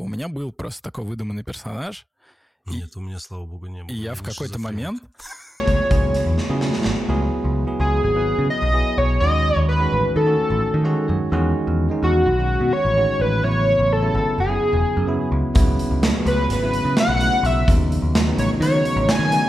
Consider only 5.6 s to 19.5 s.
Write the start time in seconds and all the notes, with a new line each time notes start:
Already playing: F#3 B3 E4 G#4 C#5
5.67 C#2, kick, closed hi-hat
5.89 C#2 F#3 B3 E4 G#4, kick, closed hi-hat
6.14 snare, closed hi-hat
6.26 E2
6.38 snare
6.49 C#3 F#3 B3 E4 G#4
6.61 snare
6.73 snare
6.84 G#1, snare
7.08 C#2 F#3 B3 E4 G#4
7.44 C#2
7.67 F#3 B3 E4 G#4
7.80 C#2 G#4
8.03 G#1 G#4
8.14 F#3 B3 E4 B4
8.39 C#3
8.50 D#5
8.62 B1
8.73 F#3 B3 E4 G#4
8.98 B1 C#5
9.20 D#2 D#3 G#3 C#4 F#4 D#5
9.56 D#2
9.68 B4
9.79 D#3 G#3 C#4 F#4
9.92 A1
10.16 D#3 A4
10.25 D#3 A3 C#4 F#4
10.50 A1
10.74 D#3
10.83 D#3 G#3 C#4 F#4 F#5
11.08 F#2 C#5
11.32 E2 D#3 G#3 C#4 F#4
11.67 E2
11.89 D#3 G#3 C#4 D#4
12.03 E2 F#4
12.26 B1 F#4
12.39 D#3 G#3 C#4 F#4
12.61 B2
12.73 C#5
12.85 A1
12.97 D#3 G#3 C#4 F#4
13.20 A1 B4
13.43 A1 C#3 F#3 B3 E4 C#5
13.79 A1
13.93 A4
14.01 C#3 F#3 B3 E4
14.15 G#1
14.38 F#1 G#4
14.48 C#3 F#3 B3 E4
14.73 E1
14.97 F#2
15.07 C#3 F#3 B3 E4
15.32 C#2
15.54 C#2 C#3 F#3 B3 E4, kick, closed hi-hat
15.79 closed hi-hat
15.91 C#2
16.03 snare, closed hi-hat
16.13 C#3 F#3 B3 C#4
16.26 C#2 B4, closed hi-hat
16.49 G#1 B4, snare, closed hi-hat
16.62 C#3 F#3 B3 E4
16.73 closed hi-hat
16.85 C#3
16.97 F#5, snare, closed hi-hat
17.08 B1
17.19 C#3 F#3 B3 E4, closed hi-hat
17.43 B1 E5, closed hi-hat
17.68 D#2 C#3 F#3 B3 D#4, kick, closed hi-hat
17.92 closed hi-hat
18.02 D#2
18.15 snare, closed hi-hat
18.26 C#3 F#3 B3 D#4
18.38 A1 C#5, closed hi-hat
18.60 D#3 C#5, closed hi-hat
18.72 C#3 F#3 B3 D#4
18.85 closed hi-hat
18.96 A1
19.09 G#5, snare, closed hi-hat
19.19 D#3
19.31 C#3 F#3 B3 D#4, closed hi-hat